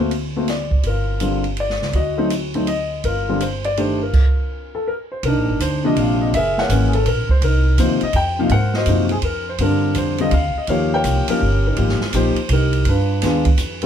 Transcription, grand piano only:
0.00 0.11 A3 medium
0.00 0.11 A#3 medium
0.00 0.11 C4 medium
0.00 0.11 F#4 medium
0.36 0.47 A3 medium
0.36 0.48 A#3 medium
0.36 0.48 C4 medium
0.36 0.48 F#4 medium
0.50 0.87 D5 medium
0.87 1.20 F4 medium
0.87 1.42 A#4 medium
1.21 1.43 D3 medium
1.21 1.43 G3 soft
1.21 1.43 C4 soft
1.21 1.43 F4 medium
1.60 1.97 D5 medium
1.95 2.51 F#4 medium
1.95 2.29 D#5 medium
2.18 2.30 F#3 medium
2.18 2.30 A3 medium
2.18 2.30 C4 medium
2.18 2.30 D#4 medium
2.55 2.67 F#3 medium
2.55 2.67 A3 medium
2.55 2.67 C4 medium
2.55 2.67 D#4 medium
2.68 3.06 D#5 medium
3.05 3.28 F4 medium
3.05 3.42 A#4 medium
3.29 3.40 D3 medium
3.29 3.40 G3 medium
3.29 3.40 C4 medium
3.29 3.40 F4 medium
3.42 3.66 C5 medium
3.65 3.77 D5 medium
3.78 3.99 D#3 medium
3.78 3.99 A3 medium
3.78 3.99 D4 medium
3.78 3.99 G4 medium
3.78 4.01 C5 medium
4.03 4.85 F4 soft
4.03 4.84 A#4 medium
4.75 4.88 A4 medium
4.88 4.93 A#4 medium
5.12 5.24 C5 medium
5.25 5.82 D4 medium
5.25 5.82 D#4 medium
5.25 5.58 A#4 medium
5.61 5.83 C5 medium
5.84 6.31 C3 medium
5.84 6.31 F3 medium
5.84 6.31 A#3 medium
5.84 6.31 D4 medium
5.84 5.97 D#5 medium
5.98 6.20 F5 medium
6.22 6.27 D#5 medium
6.35 6.87 G#4 medium
6.35 6.59 A#4 medium
6.35 6.58 E5 loud
6.59 7.05 A#4 medium
6.59 7.05 C#5 medium
6.59 6.89 F#5 medium
6.70 6.91 E3 medium
6.70 6.91 G#3 medium
6.70 6.91 A#3 medium
6.70 6.92 C#4 medium
6.88 6.94 G#4 medium
6.95 7.07 A4 medium
7.08 7.29 A#4 medium
7.31 7.42 C5 medium
7.44 7.77 D#4 medium
7.44 7.77 A#4 medium
7.79 8.00 C3 medium
7.79 8.00 F3 medium
7.79 8.00 A#3 medium
7.79 8.00 D#4 medium
7.79 8.04 C5 medium
8.03 8.16 D#5 loud
8.16 8.37 G5 loud
8.39 8.50 C3 medium
8.39 8.50 F3 medium
8.39 8.50 A#3 medium
8.39 8.50 D#4 medium
8.39 8.51 F5 medium
8.52 9.08 A#4 medium
8.52 8.75 C5 medium
8.52 8.73 F#5 loud
8.75 9.03 F#4 medium
8.75 9.21 C5 medium
8.75 9.03 D#5 loud
8.88 9.09 C3 medium
8.88 9.09 F3 medium
8.88 9.09 A#3 medium
8.88 9.09 D#4 medium
9.05 9.11 F#4 medium
9.12 9.17 G#4 medium
9.25 9.46 A#4 medium
9.49 9.61 C5 medium
9.60 10.15 D3 medium
9.60 10.15 G3 medium
9.60 10.16 C4 medium
9.60 10.18 D4 medium
9.60 10.15 F4 medium
9.60 9.95 A#4 medium
9.98 10.21 C5 medium
10.20 10.31 D3 medium
10.20 10.32 G3 medium
10.20 10.31 C4 medium
10.20 10.32 F4 medium
10.20 10.32 D#5 loud
10.34 10.55 F5 medium
10.58 10.70 D#5 medium
10.69 11.24 F3 medium
10.69 11.24 A#3 medium
10.69 11.24 D#4 medium
10.69 11.25 G4 medium
10.69 10.93 A#4 medium
10.69 10.94 C#5 medium
10.69 10.93 F5 loud
10.94 11.28 A#4 medium
10.94 11.39 C#5 medium
10.94 11.27 G5 loud
11.29 11.40 F3 medium
11.29 11.40 A#3 medium
11.29 11.75 C#4 medium
11.29 11.40 D#4 medium
11.29 11.40 F4 medium
11.29 11.66 G4 medium
11.29 11.65 A#4 loud
11.67 11.76 D#4 medium
11.67 11.76 G4 medium
11.67 12.16 A#4 medium
11.78 11.99 F3 medium
11.78 11.99 A#3 medium
11.78 11.99 D#4 medium
11.78 11.99 G4 medium
12.15 12.35 F3 medium
12.15 12.35 A#3 medium
12.15 12.35 D#4 medium
12.15 12.36 G4 medium
12.15 12.49 C5 medium
12.53 12.85 D#4 medium
12.53 12.85 G4 medium
12.53 12.89 A#4 medium
12.89 13.22 D4 medium
12.89 13.22 F4 medium
12.89 13.80 B4 medium
13.23 13.44 G#3 medium
13.23 13.44 B3 medium
13.23 13.44 D4 medium
13.23 13.44 F4 medium

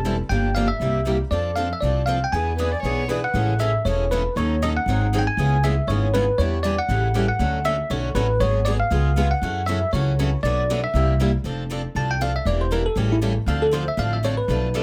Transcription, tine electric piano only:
0.00 0.16 A5 medium
0.29 0.53 G5 medium
0.55 0.68 F5 medium
0.68 1.16 E5 medium
1.31 1.55 D5 medium
1.56 1.72 F5 medium
1.73 1.82 E5 medium
1.81 2.08 D5 medium
2.06 2.24 F5 medium
2.24 2.33 G5 medium
2.32 3.19 G#5 medium
3.24 3.58 F#5 loud
3.60 3.86 E5 medium
3.85 4.11 C#5 medium
4.11 4.34 B4 medium
4.37 4.62 C#5 medium
4.63 4.69 D#5 loud
4.77 5.20 F#5 loud
5.18 5.26 G5 medium
5.27 5.64 G#5 loud
5.64 5.89 E5 medium
5.88 6.14 C#5 medium
6.14 6.39 B4 medium
6.38 6.64 C#5 medium
6.63 6.78 D5 medium
6.79 7.25 F#5 medium
7.28 7.66 F#5 medium
7.65 7.91 E5 loud
7.91 8.17 C#5 medium
8.15 8.41 B4 medium
8.41 8.67 C#5 medium
8.65 8.72 D5 medium
8.80 9.32 F5 medium
9.31 9.65 F#5 medium
9.66 9.90 E5 loud
9.93 10.40 C#5 medium
10.43 10.80 D5 medium
10.84 11.30 E5 medium
11.96 12.10 A5 medium
12.11 12.21 G5 medium
12.22 12.35 F5 medium
12.36 12.46 E5 medium
12.47 12.60 D5 medium
12.61 12.71 C5 medium
12.72 12.86 A#4 medium
12.86 12.97 A4 medium
12.98 13.11 G4 medium
13.12 13.18 E4 medium
13.48 13.61 F5 medium
13.62 13.73 A4 medium
13.73 13.87 C5 medium
13.88 13.98 E5 medium
13.99 14.12 F5 medium
14.13 14.24 E5 medium
14.24 14.38 C#5 medium
14.37 14.82 B4 medium

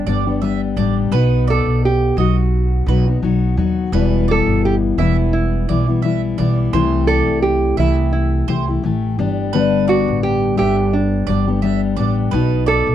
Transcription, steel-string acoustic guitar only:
0.07 0.27 G3 soft
0.07 0.26 B3 medium
0.07 0.26 D4 medium
0.07 0.25 G4 medium
0.26 0.41 G3 soft
0.26 0.42 B3 soft
0.26 0.42 D4 soft
0.26 0.42 G4 soft
0.42 0.76 G3 medium
0.42 0.78 B3 medium
0.42 0.78 D4 medium
0.42 0.78 G4 medium
0.78 1.12 G3 medium
0.78 1.12 B3 medium
0.78 1.13 D4 medium
0.78 1.14 G4 medium
1.13 2.17 B2 medium
1.13 2.18 B3 medium
1.13 2.18 D#4 medium
2.17 2.87 F#3 soft
2.17 2.87 B3 soft
2.17 2.87 D#4 medium
2.17 2.88 F#4 medium
2.88 3.07 F#3 soft
2.88 3.07 B3 medium
2.88 3.06 D#4 medium
2.88 3.05 F#4 medium
3.07 3.22 B3 soft
3.07 3.22 D#4 soft
3.07 3.22 F#4 soft
3.22 3.56 F#3 medium
3.22 3.57 B3 medium
3.22 3.57 D#4 medium
3.22 3.58 F#4 medium
3.57 3.92 F#3 medium
3.57 3.93 B3 medium
3.57 3.93 D#4 medium
3.57 3.93 F#4 medium
3.93 4.98 E2 medium
3.93 4.98 B2 medium
3.93 4.98 E3 medium
3.93 4.98 G3 medium
3.93 4.98 B3 medium
3.93 4.99 E4 medium
4.98 5.68 E3 medium
4.98 5.69 G3 medium
4.98 5.68 B3 medium
4.98 5.70 E4 medium
5.69 5.87 E3 soft
5.69 5.87 G3 soft
5.69 5.88 B3 medium
5.69 5.87 E4 medium
5.88 6.02 E3 soft
5.88 6.03 G3 soft
5.88 6.03 B3 soft
5.88 6.03 E4 soft
6.03 6.36 E3 medium
6.03 6.38 G3 medium
6.03 6.38 B3 medium
6.03 6.39 E4 medium
6.38 6.72 E3 medium
6.38 6.73 G3 medium
6.38 6.73 B3 medium
6.38 6.73 E4 medium
6.73 7.78 C3 medium
6.73 7.77 E3 medium
6.73 7.78 A3 medium
6.73 7.78 E4 medium
6.73 7.80 G4 medium
7.79 8.46 E3 medium
7.79 8.47 A3 medium
7.79 8.48 E4 medium
7.79 8.49 G4 medium
8.47 8.66 E3 medium
8.47 8.67 A3 medium
8.47 8.67 E4 medium
8.47 8.67 G4 medium
8.68 8.83 A3 soft
8.68 8.84 E4 soft
8.68 8.83 G4 medium
8.84 9.18 E3 medium
8.84 9.18 A3 soft
8.84 9.19 E4 medium
8.84 9.19 G4 medium
9.19 9.53 G3 medium
9.19 9.53 B3 medium
9.19 9.53 D4 medium
9.19 9.54 G4 medium
9.54 10.58 G2 medium
9.54 10.58 D3 medium
9.54 10.57 G3 medium
9.54 10.59 B3 medium
9.54 10.59 D4 medium
10.58 11.27 G3 medium
10.58 11.29 B3 medium
10.58 11.28 D4 medium
10.58 11.29 G4 medium
11.28 11.47 G3 medium
11.28 11.47 B3 medium
11.28 11.46 D4 medium
11.28 11.46 G4 medium
11.47 11.61 G3 soft
11.47 11.62 B3 soft
11.47 11.62 D4 soft
11.47 11.63 G4 soft
11.63 11.96 G3 medium
11.63 11.97 B3 medium
11.63 11.98 D4 medium
11.63 11.98 G4 medium
11.98 12.32 G3 medium
11.98 12.33 B3 medium
11.98 12.33 D4 medium
11.98 12.33 G4 medium
12.33 12.95 B2 medium
12.33 12.95 B3 medium
12.33 12.95 D#4 medium

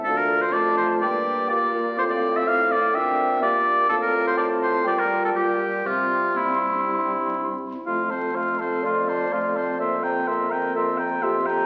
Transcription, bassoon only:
0.05 0.55 D2 medium
0.53 1.03 F2 soft
1.02 1.50 G2 medium
1.50 1.99 A#2 medium
1.98 2.95 A2 medium
2.94 3.89 A#2 medium
3.89 4.87 A2 medium
4.86 5.84 A#2 medium
5.85 7.57 C3 soft
7.87 8.29 F2 soft
8.35 8.78 F2 soft
8.83 9.26 F2 soft
9.32 9.75 F2 soft
9.80 10.22 F2 soft
10.28 10.70 F2 soft
10.75 11.18 F2 medium
11.23 11.65 F2 medium

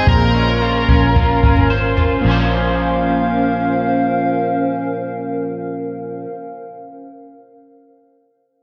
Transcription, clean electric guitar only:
0.00 0.12 G#3 medium
0.00 0.34 C4 medium
0.00 0.12 D#4 medium
0.07 2.20 A#2 medium
0.34 0.88 C#4 soft
0.62 1.15 F4 soft
0.89 1.43 C#4 soft
1.16 1.96 F4 soft
1.43 2.27 C#4 soft
1.70 2.31 C5 medium
1.97 2.29 F4 soft
2.21 6.24 A#2 medium
2.21 6.27 F3 medium
2.26 6.29 A#3 medium
2.26 6.31 C#4 medium
2.26 6.33 F4 medium
2.31 6.35 C5 medium

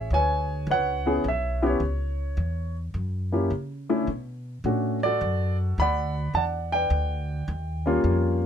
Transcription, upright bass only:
0.10 0.66 D2 medium
0.67 1.22 C#2 medium
1.24 1.79 B1 medium
1.80 2.35 C#2 medium
2.37 2.92 E2 medium
2.94 3.49 F#2 medium
3.50 4.06 C#3 medium
4.07 4.62 B2 medium
4.64 5.19 A2 medium
5.21 5.76 F#2 medium
5.78 6.33 D2 medium
6.34 6.89 E2 medium
6.90 7.46 D2 medium
7.48 8.03 D#2 medium
8.04 8.46 F2 medium

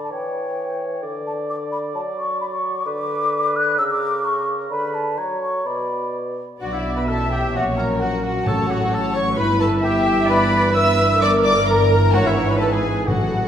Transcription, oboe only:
0.00 0.13 D5 soft
0.12 1.02 C#5 soft
1.03 2.83 D5 medium
2.86 3.80 B4 medium
3.79 4.24 A#4 medium
4.25 4.71 A#4 medium
4.72 5.19 B4 medium
5.18 5.67 C#5 medium
5.66 6.37 D5 soft
6.61 6.72 F#4 medium
6.72 6.95 E4 medium
6.96 7.10 B4 medium
7.09 7.34 A4 medium
7.32 7.54 G4 medium
7.55 7.65 F#4 medium
7.77 7.88 A#4 medium
8.01 8.23 F#4 medium
8.24 8.49 F#4 medium
8.47 8.72 A4 medium
8.71 8.95 F#4 medium
8.94 9.15 A4 medium
9.16 9.26 C#5 medium
9.39 9.49 B4 medium
9.61 9.83 A4 medium
9.84 10.29 G4 medium
10.29 10.74 B4 loud
10.75 11.20 E5 loud
11.22 11.32 D5 loud
11.44 11.54 D5 medium
11.68 12.13 A#4 loud
12.13 12.28 F#4 loud
12.27 12.49 E4 medium
12.50 12.55 B4 medium
12.61 12.71 A4 medium
12.72 13.09 G#4 medium
13.07 13.48 F#4 medium

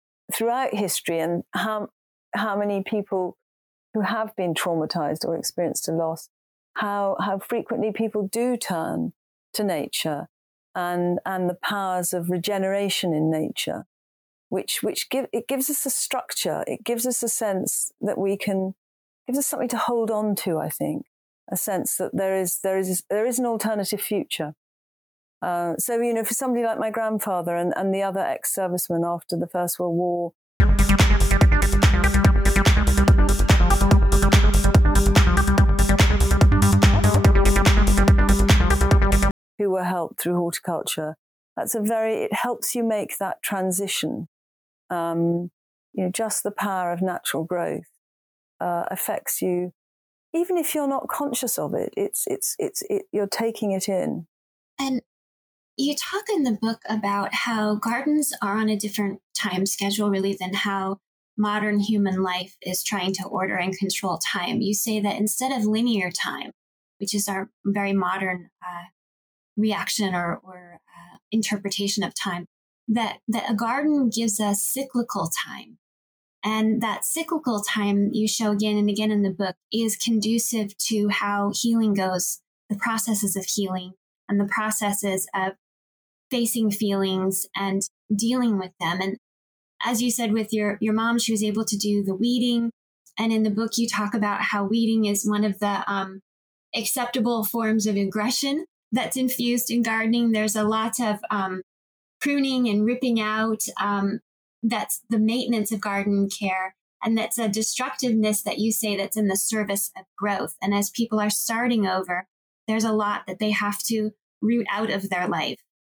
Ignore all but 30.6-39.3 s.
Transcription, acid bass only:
30.79 30.82 G3 medium
30.89 30.95 G3 loud
31.00 31.06 G3 medium
31.10 31.16 G#3 medium
31.31 31.37 G3 medium
31.41 31.45 G3 medium
31.52 31.61 D4 medium
31.62 31.66 G3 medium
31.83 31.89 G3 medium
31.93 32.03 F3 medium
32.04 32.07 G4 loud
32.14 32.23 G3 medium
32.25 32.31 G3 loud
32.45 32.49 G3 medium
32.56 32.62 G3 loud
32.66 32.72 G3 medium
32.77 32.83 G#3 medium
32.97 33.04 G3 medium
33.08 33.12 G3 medium
33.18 33.28 D4 medium
33.29 33.32 G3 medium
33.50 33.56 G3 medium
33.60 33.69 F3 medium
33.70 33.74 G4 loud
33.81 33.90 G3 medium
33.91 33.97 G3 loud
34.12 34.16 G3 medium
34.22 34.29 G3 loud
34.33 34.39 G3 medium
34.43 34.49 G#3 medium
34.64 34.70 G3 medium
34.75 34.78 G3 medium
34.85 34.94 D4 medium
34.95 34.99 G3 medium
35.16 35.22 G3 medium
35.27 35.36 F3 medium
35.37 35.41 G4 loud
35.48 35.57 G3 medium
35.58 35.64 G3 loud
35.79 35.82 G3 medium
35.89 35.95 G3 loud
36.00 36.06 G3 medium
36.10 36.16 G#3 medium
36.31 36.37 G3 medium
36.41 36.45 G3 medium
36.52 36.61 D4 medium
36.62 36.71 G3 medium
36.83 36.95 G3 medium
36.93 36.99 G4 medium
37.04 37.16 G#3 medium
37.14 37.18 G4 medium
37.25 37.31 G3 loud
37.35 37.44 G3 loud
37.45 37.49 G3 medium
37.56 37.62 G3 loud
37.66 37.72 G3 medium
37.77 37.83 G#3 medium
37.97 38.04 G3 medium
38.08 38.12 G3 medium
38.18 38.28 D4 medium
38.29 38.32 G3 medium
38.50 38.56 G3 medium
38.60 38.69 F3 medium
38.70 38.74 G4 loud
38.81 38.90 G3 medium
38.91 38.97 G3 loud
39.02 39.11 G3 loud
39.12 39.16 G3 medium
39.22 39.29 G3 loud

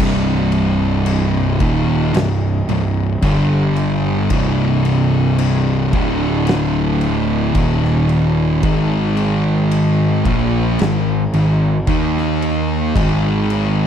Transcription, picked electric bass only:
0.00 1.56 C1 medium
1.60 2.11 D#1 loud
2.14 2.64 C1 medium
2.68 3.18 C1 medium
3.23 4.27 G1 loud
4.31 5.89 C1 medium
5.93 7.51 D1 loud
7.55 8.59 D#1 loud
8.63 10.21 G#1 medium
10.25 10.75 A#1 medium
10.80 11.30 G#1 medium
11.33 11.83 G#1 medium
11.88 12.91 D#2 loud
12.96 13.87 G#1 medium

